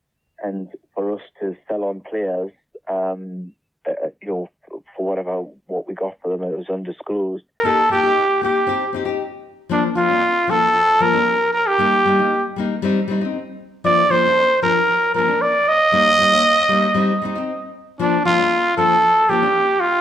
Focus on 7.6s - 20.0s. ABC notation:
X:1
M:4/4
L:1/16
Q:"Swing 16ths" 1/4=116
K:Bb
V:1 name="Trumpet"
A2 G4 G4 z6 | D2 F4 A4 B4 B G- | G4- G z8 z3 | d2 c4 B4 B2 d2 e2- |
e12- e2 z2 | D2 F4 A4 G4 F2 |]
V:2 name="Nylon-string guitar"
[B,EG] z [B,EG] [EG] z2 [B,EG] z [CEG] z [CEG] [EG] z4 | [F,B,D] z [F,B,D] [B,D] z2 [F,B,D] z3 [F,B,] [B,D] z4 | [G,B,E] z [G,B,E] [B,E] z2 [G,B,E] z [G,CE] z [G,CE] [CE] z4 | [F,B,D] z [F,B,D] [B,D] z2 [F,D] z3 [F,B,D] [B,D] z4 |
[G,B,E] z [G,B,E] [B,E] z2 [G,B,E] z [G,CE] z [G,CE] [CE] z4 | [F,B,D] z [F,B,D] [B,D] z2 [F,B,D] z3 [F,B,D] [B,D] z4 |]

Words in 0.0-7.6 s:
And for us to sell on players, um, you know, for whatever what we got for them, it was undisclosed